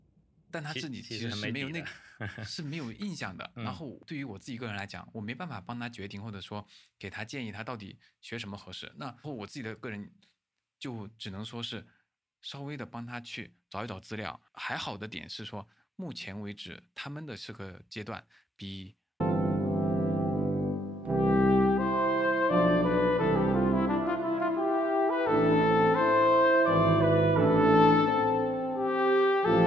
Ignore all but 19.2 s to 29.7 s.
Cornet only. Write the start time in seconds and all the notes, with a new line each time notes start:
Already playing: A4
19.60 G4
21.06 G4
21.78 C5
22.50 D5
22.84 B4
23.19 A4
23.36 G4
23.54 F4
23.73 E4
23.88 D4
24.07 F4
24.23 E4
24.40 F4
24.57 G4
25.10 B4
25.27 A4
25.95 C5
26.65 D5
27.01 B4
27.37 A4
28.75 G4
29.45 A4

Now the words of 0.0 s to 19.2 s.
但他自己其实是没有那是没有印象的。然后对于我自己个人来讲，我没办法帮他决定，或者说给他建议，他到底学什么合适。那后我自己的个人就只能说是稍微的帮他去找一找资料。还好的点是说，目前为止他们的这个阶段比